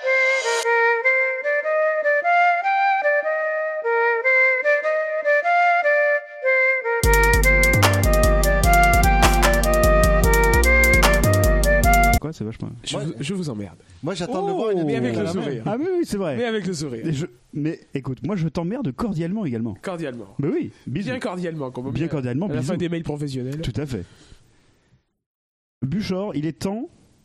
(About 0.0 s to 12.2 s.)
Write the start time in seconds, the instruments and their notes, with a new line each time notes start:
Already playing: reverse cymbal
0.03 flute C5
0.43 flute A#4
0.63 flute A#4
1.04 flute C5
1.43 flute D5
1.64 flute D#5
2.04 flute D5
2.23 flute F5
2.64 flute G5
3.03 flute D5
3.24 flute D#5
3.83 flute A#4
4.23 flute C5
4.63 flute D5
4.83 flute D#5
5.24 flute D5
5.44 flute F5
5.84 flute D5
6.43 flute C5
6.83 flute A#4
7.03 808-style bass G1, string section F3 A#3 G4, flute A#4, closed hi-hat
7.14 closed hi-hat
7.24 closed hi-hat
7.33 808-style bass G1, closed hi-hat
7.43 flute C5, closed hi-hat
7.63 808-style bass G#1, closed hi-hat
7.73 808-style bass G2, closed hi-hat
7.83 flute D5, clap, closed hi-hat
7.94 closed hi-hat
8.03 808-style bass G1, flute D#5, closed hi-hat
8.13 closed hi-hat
8.23 808-style bass G1, closed hi-hat
8.44 flute D5, closed hi-hat
8.63 808-style bass G1, flute F5, closed hi-hat
8.73 closed hi-hat
8.83 closed hi-hat
8.93 808-style bass G1, closed hi-hat
9.03 808-style bass G1, flute G5, closed hi-hat
9.23 808-style bass G1, clap, open hi-hat
9.34 closed hi-hat
9.43 flute D5, clap, closed hi-hat
9.54 closed hi-hat
9.64 flute D#5, closed hi-hat
9.74 closed hi-hat
9.83 808-style bass G1, closed hi-hat
10.04 808-style bass G1, closed hi-hat
10.23 808-style bass G1, string section A#3, flute A#4, closed hi-hat
10.34 closed hi-hat
10.44 closed hi-hat
10.54 808-style bass A#1, closed hi-hat
10.64 flute C5, closed hi-hat
10.84 closed hi-hat
10.93 808-style bass G1, closed hi-hat
11.03 flute D5, clap, closed hi-hat
11.14 closed hi-hat
11.23 808-style bass G2, flute D#5, closed hi-hat
11.34 closed hi-hat
11.43 808-style bass G1, closed hi-hat
11.64 flute D5, closed hi-hat
11.83 808-style bass G1, flute F5, closed hi-hat
11.94 closed hi-hat
12.04 closed hi-hat
12.13 808-style bass G1, closed hi-hat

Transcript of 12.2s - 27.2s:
quoi, c'est vachement. je, Ouais. vous, je vous emmerde. Moi, j'attends de le voir. il est mais avec le sourire. Ah oui, oui, c'est vrai. Mais avec le sourire. Je- Mais écoute, moi je t'emmerde cordialement également. Cordialement. Mais oui, bisous. Bien cordialement, Bien cordialement, À la bisous. fin des mails professionnels. Tout à fait. Buchor, il est temps